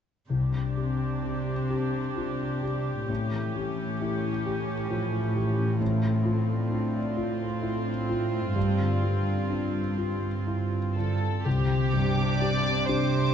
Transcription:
0.28 C2 C3 D4 G4
0.53 G3
0.76 C4 G4
1.00 D4
1.23 D4 G4
1.46 C5
1.69 G4
1.93 C5
2.16 F4 G4
2.39 D4
2.62 G3 G4
2.85 C4
3.08 A2 C#4
3.31 E3
3.55 C#4 G4
3.77 E4
4.00 E4 G4
4.23 C#5
4.45 G4
4.67 C#5
4.90 F3 G4
5.12 E4
5.35 E3 G4
5.58 C#4
5.80 A2 C4 F4
6.03 A3
6.24 C4 F4
6.48 D4
6.70 D4 F4
6.93 D5
7.16 F4
7.40 A4
7.62 E4 F4
7.86 D4
8.09 A3 F4
8.33 C4
8.56 G2
8.80 D3
9.03 C4 F4
9.28 D4
9.50 D4 F4
9.98 F4
10.47 E4 F4
10.72 D4
10.96 D3 F4 A4
11.22 C4
11.45 C2 C3 G4
11.93 G2 G3 D4 G4 D6
12.40 C4 D4 G4 D5
12.88 C3 D4 G4 C5

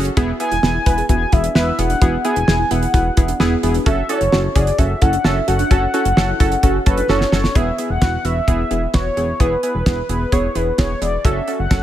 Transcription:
Already playing: F#1
0.05 closed hi-hat
0.17 E1 B3 E4 F#4 G#4, kick, closed hi-hat
0.40 B3 E4 G#4 G#5, closed hi-hat
0.51 E1 E4, closed hi-hat
0.63 E1 B3 E4 G#4, snare
0.75 E4
0.86 E1 B3 E4 B4, kick, closed hi-hat
0.98 G#4, closed hi-hat
1.09 E1 B3 E4 F#4 G#4 G#5, kick, closed hi-hat
1.32 E1 B3 E4 G#4 E5, kick, closed hi-hat
1.44 D4, closed hi-hat
1.55 E1 B3 E4 B4 E5, snare
1.78 E1 B3 E4 F#4 G#4 F#5, closed hi-hat
1.90 D4, closed hi-hat
2.02 E1 B3 E4 F#4 G#4, kick, closed hi-hat
2.25 B3 E4 G#4 G#5, closed hi-hat
2.36 E1 E4, closed hi-hat
2.48 E1 B3 E4 G#4, snare
2.59 E4
2.71 E1 B3 E4 G#4 F#5, closed hi-hat
2.82 G#4, closed hi-hat
2.94 E1 B3 E4 F#4 G#4, kick, closed hi-hat
3.17 E1 B3 E4 G#4, kick, closed hi-hat
3.28 D4, closed hi-hat
3.40 E1 B3 E4 G#4, snare
3.63 E1 B3 E4 F#4 G#4, closed hi-hat
3.74 D4, closed hi-hat
3.86 F#1 C#4 F#4 A4 E5, kick, closed hi-hat
4.09 C#4 E4 F#4 A4 C#5, closed hi-hat
4.21 F#1 E4, closed hi-hat
4.32 F#1 C#4 F#4 A4, snare
4.44 E4
4.55 F#1 C#4 E4 F#4 G#4 D5, kick, closed hi-hat
4.67 G#4, closed hi-hat
4.78 F#1 C#4 F#4 A4 E5, kick, closed hi-hat
5.01 F#1 C#4 E4 F#4 A4 F#5, kick, closed hi-hat
5.13 D4, closed hi-hat
5.24 F#1 C#4 E4 F#4 A4 E5, snare
5.48 F#1 C#4 F#4 A4 F#5, closed hi-hat
5.59 D4, closed hi-hat
5.71 F#1 C#4 F#4 A4, kick, closed hi-hat
5.94 C#4 E4 F#4 A4, closed hi-hat
6.05 F#1 E4, closed hi-hat
6.17 F#1 C#4 F#4 A4, snare
6.29 E4
6.40 F#1 C#4 E4 F#4 A4, kick, closed hi-hat
6.52 G#4, closed hi-hat
6.63 F#1 C#4 F#4 A4, kick, closed hi-hat
6.86 F#1 C#4 E4 F#4 A4 B4, kick, closed hi-hat
6.98 D4, closed hi-hat
7.09 F#1 C#4 E4 F#4 A4 C#5, snare
7.21 snare
7.32 F#1 C#4 F#4 A4, snare
7.44 D4, snare
7.55 E1 B3 E4 G#4 E5, kick, closed hi-hat
7.78 B3 E4 G#4, closed hi-hat
7.90 E1 F#5
8.02 E1 B3 E4 F#4, kick, snare, closed hi-hat
8.25 E1 B3 E4 F#4 E5, closed hi-hat
8.48 E1 B3 E4 G#4, kick, closed hi-hat
8.71 E1 B3 E4 G#4, closed hi-hat
8.94 E1 B3 E4 F#4 C#5, kick, snare, closed hi-hat
9.17 E1 B3 E4 G#4, closed hi-hat
9.40 E1 B3 E4 G#4 B4, kick, closed hi-hat
9.63 B3 E4 G#4 B4, closed hi-hat
9.75 E1
9.86 E1 B3 E4 G#4 B4, kick, snare, closed hi-hat
10.09 E1 B3 E4 G#4 B4, closed hi-hat
10.32 E1 B3 E4 G#4 C#5, kick, closed hi-hat
10.55 E1 B3 E4 G#4 B4, closed hi-hat
10.78 E1 B3 E4 G#4 C#5, kick, snare, closed hi-hat
11.02 E1 B3 E4 G#4 D5, closed hi-hat
11.25 F#1 C#4 F#4 A4 E5, kick, closed hi-hat
11.48 C#4 F#4 A4, closed hi-hat
11.59 F#1 F#5
11.71 F#1 C#4 F#4 A4, kick, snare, closed hi-hat

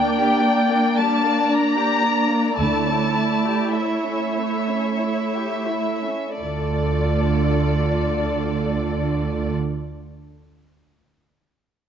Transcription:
Already playing: D2 D3 A#3 D4 D5 G5
0.19 G4
0.44 D4
0.71 A#3
0.96 G3 A5
1.23 A#3
1.50 D4 A#5
1.77 G4
2.03 D4
2.30 A#3
2.58 D2 D3 A3 E4 A5
2.86 C#4
3.15 E4
3.45 G4
3.73 E4 C#5 E5
4.05 C#4
4.37 A3
4.67 C#4
5.00 E4
5.35 G4
5.70 E4
6.05 C#4
6.40 D2 D3 A3 F4 A4 D5

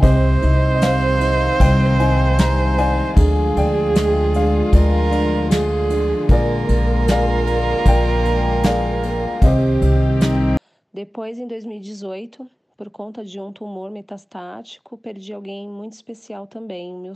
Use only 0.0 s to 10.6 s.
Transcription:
0.02 C2 C3 D#3 G3 C4 D#4 G4 C5 D#5, kick, ride
0.42 C2 D#4, ride
0.74 D#5
0.81 G3 C5 F5, snare, ride
1.20 D#4, ride
1.60 C2 G3 C5 D#5 G5, kick, ride
2.00 D#4 G#5, ride
2.38 G3 A#5, snare, ride
2.78 D#4 D5 F5 G#5, ride
3.14 D2 D3 F3 G#3 F4 G#4, kick, ride
3.56 D2 D4 D5 G5, ride
3.95 G#3, snare, ride
4.34 D4 F5, ride
4.73 D2 G#3 F4 G#4 A#4 D5, kick, ride
5.11 D4, ride
5.50 G#3 G#4, snare, ride
5.90 D4, ride
6.29 A#1 G#3 A#3 F4 G#4 A#4 D5, kick, ride
6.67 A#1 A#3, ride
7.07 A#3 G#4 D5, snare, ride
7.12 F5
7.46 A#3, ride
7.86 A#1 A#3 D5 G5, kick, ride
8.24 A#3, ride
8.63 A#3 G#4 D5 F5, snare, ride
9.03 A#3, ride
9.42 C2 D#3 G3 C4 G4 D#5, kick, ride
9.46 C5
9.82 C2 C4, ride
10.21 C4 D#4, snare, ride

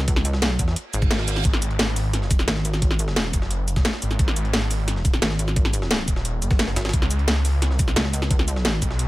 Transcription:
Already playing: C#2
0.08 kick, closed hi-hat
0.16 snare
0.25 closed hi-hat, cabasa
0.33 C2, snare
0.42 snare, closed hi-hat
0.59 E2, kick, closed hi-hat, cabasa
0.68 snare
0.76 closed hi-hat, reverse cymbal
0.93 G#1, closed hi-hat, cabasa
1.02 kick, cabasa
1.11 snare, closed hi-hat
1.19 snare
1.28 closed hi-hat, cabasa
1.36 snare, cabasa
1.45 G#1, kick, closed hi-hat
1.53 snare
1.62 G#1, closed hi-hat, cabasa
1.71 closed hi-hat
1.79 snare, closed hi-hat
1.88 closed hi-hat
1.96 closed hi-hat, open hi-hat, cabasa
2.13 snare, closed hi-hat
2.22 snare
2.31 kick, closed hi-hat, cabasa
2.39 snare, cabasa
2.48 G#1, snare, closed hi-hat
2.56 snare
2.65 closed hi-hat, cabasa
2.73 snare, cabasa
2.82 kick, closed hi-hat
2.91 snare
2.99 closed hi-hat, cabasa
3.08 snare
3.16 snare, closed hi-hat
3.33 F#1, kick, closed hi-hat, cabasa
3.42 snare
3.51 closed hi-hat
3.68 closed hi-hat, cabasa
3.76 kick, snare, cabasa
3.85 snare, closed hi-hat
3.93 snare
4.02 G#1, closed hi-hat, cabasa
4.11 snare, cabasa
4.19 G#1, kick, closed hi-hat
4.28 snare
4.36 G#1, closed hi-hat, cabasa
4.45 closed hi-hat
4.53 snare, closed hi-hat
4.62 closed hi-hat
4.71 closed hi-hat, open hi-hat, cabasa
4.88 snare, closed hi-hat
4.96 snare
5.05 kick, closed hi-hat, cabasa
5.13 snare, cabasa
5.22 G#1, snare, closed hi-hat
5.31 snare
5.39 closed hi-hat, cabasa
5.48 snare, cabasa
5.56 kick, closed hi-hat
5.65 snare, closed hi-hat
5.73 closed hi-hat, cabasa
5.82 snare
5.91 snare, closed hi-hat
6.08 D#1, kick, closed hi-hat, cabasa
6.16 snare
6.25 closed hi-hat
6.42 F#1, closed hi-hat, cabasa
6.51 kick, snare, cabasa
6.59 snare, closed hi-hat
6.68 snare
6.76 G#1, snare, closed hi-hat, cabasa
6.85 snare, closed hi-hat, cabasa
6.89 snare, closed hi-hat
6.93 C#2, kick, closed hi-hat
7.02 snare
7.11 C#2, closed hi-hat, cabasa
7.19 closed hi-hat
7.28 snare, closed hi-hat
7.36 closed hi-hat
7.45 closed hi-hat, open hi-hat, cabasa
7.62 snare, closed hi-hat
7.71 C2, snare
7.79 kick, closed hi-hat, cabasa
7.88 snare, cabasa
7.96 C#2, snare, closed hi-hat
8.05 snare
8.13 closed hi-hat, cabasa
8.22 snare, cabasa
8.31 kick, closed hi-hat
8.39 snare
8.48 closed hi-hat, cabasa
8.56 snare
8.65 snare, closed hi-hat
8.82 B1, kick, closed hi-hat, cabasa
8.91 snare
8.99 closed hi-hat

